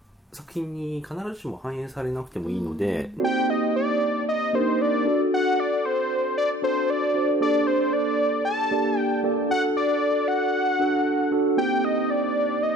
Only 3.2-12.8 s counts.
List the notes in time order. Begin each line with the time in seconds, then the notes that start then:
3.22 A#3 C4 D#4 G4 C5 G5
3.50 D#5
3.76 D5
4.29 D#5
4.53 A#3 C4 D4 G4 A#4 C5
4.60 D#4
4.82 D5
5.05 D4 F#4 A4
5.34 F#5
5.60 D5
5.85 C5
6.38 D5
6.62 D4 F#4 A4 C5
6.90 D5
7.14 D4 F#4 C5
7.40 A#3 D4 G4 A4 D5
7.67 C5
7.93 D5
8.45 A5
8.71 A#3 D4 G4 A4 D5
8.99 G5
9.23 A#3 D4 G4 A4 D5
9.49 D4 F#4 A4 F#5
9.77 D5
10.28 F#5
10.79 D4 F#4 A4
11.31 D4 F#4 A4
11.57 A#3 C4 D#4 G4 C5 G5
11.84 D#5
12.10 D5
12.63 D#5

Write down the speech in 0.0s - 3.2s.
作品に必ずしも反映されなくてもいいので、うん。